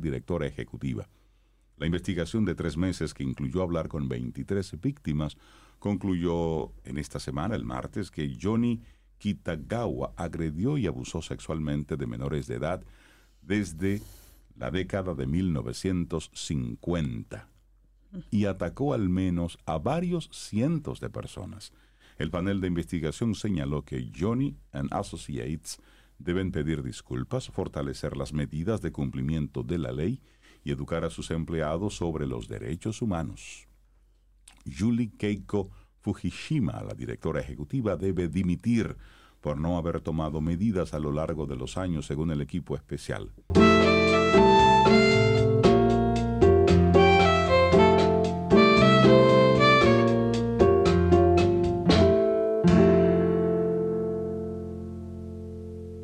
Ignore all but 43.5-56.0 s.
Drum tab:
CC |--------|--------|--------|--------|
HH |xxxxxxxx|xxxxxxxx|xxxxxxxx|xxxxxxxx|
SD |-r---r--|r---r-r-|-r---r--|r---r-r-|
BD |o--oo--o|o--oo--o|o--oo--o|o--oo--o|

CC |---x----|--------|
HH |--------|--------|
SD |o-------|--------|
BD |o--o----|--------|